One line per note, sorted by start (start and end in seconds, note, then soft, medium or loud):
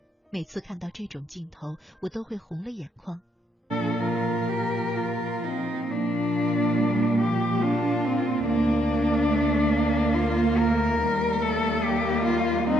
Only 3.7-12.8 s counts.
3.70 5.70 A#2 soft
3.70 5.65 F3 soft
3.70 3.90 D4 soft
3.70 4.02 A4 soft
4.00 4.50 F4 soft
4.00 5.44 A#4 soft
4.49 4.98 G4 soft
4.97 5.46 F4 soft
5.45 5.92 C4 soft
5.45 5.90 D#4 soft
5.90 8.42 A#2 soft
5.90 6.79 F3 soft
5.90 7.59 A#3 soft
5.90 7.19 D4 medium
6.78 7.23 G3 soft
7.20 7.64 F3 soft
7.20 7.64 G4 medium
7.62 8.45 A#3 soft
7.62 8.06 D4 soft
7.62 8.45 F4 medium
8.05 8.46 C4 soft
8.45 10.96 D2 soft
8.45 10.11 A#3 soft
8.45 9.28 A#3 soft
8.45 10.16 D4 medium
9.30 9.73 A3 soft
9.72 11.03 A#3 medium
10.14 10.61 A#3 soft
10.14 10.59 F4 medium
10.58 11.01 A3 soft
10.58 11.44 A#4 medium
11.00 12.80 D#2 soft
11.00 11.42 G3 soft
11.00 11.83 G3 soft
11.42 11.85 A3 soft
11.42 11.85 A4 medium
11.83 12.67 G3 medium
11.83 12.67 A#3 medium
11.83 12.24 G4 medium
12.24 12.66 F4 medium
12.67 12.80 G3 medium
12.67 12.80 C4 medium
12.67 12.80 D#4 medium